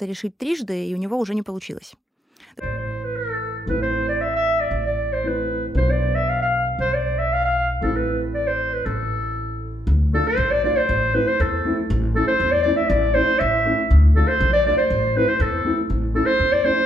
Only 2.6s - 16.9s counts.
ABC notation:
X:1
M:2/4
L:1/16
Q:1/4=118
K:Am
V:1 name="Clarinet"
c c2 B A3 z | B c2 d e e2 d- | d d2 c B3 z | c d2 e f f2 z |
c d2 e f f2 z | A B2 z d c2 B | A6 z2 | z2 A c2 d d c- |
c2 B c A3 z | z2 A c2 d d e | d2 c2 e4 | z2 A c2 d d c- |
c2 B c A3 z | z2 A c2 d c2 |]
V:2 name="Upright piano"
[A,CE]8 | [A,CE]8- | [A,CE]4 [A,CE]4 | [B,DF]8- |
[B,DF]8 | [A,CE]8- | [A,CE]8 | z2 [A,DF] z3 [A,DF] z |
z2 [A,CE] z3 [A,CE] z | z2 [A,^CE] z3 [A,CE] z | z2 [A,^CE] z3 [A,CE] z | z2 [A,DF] z3 [A,DF] z |
z2 [A,CE] z3 [A,CE] z | z2 [A,^CE] z3 [A,CE] z |]
V:3 name="Upright bass" clef=bass
A,,,8 | A,,,8 | A,,,8 | B,,,8 |
B,,,8 | A,,,8 | A,,,8 | D,,4 _B,,,4 |
A,,,4 E,,4 | A,,,4 E,,4 | A,,,4 A,,,4 | D,,4 _B,,,4 |
A,,,4 E,,4 | A,,,4 E,,4 |]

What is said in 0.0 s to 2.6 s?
решить трижды, и у него уже не получилось. То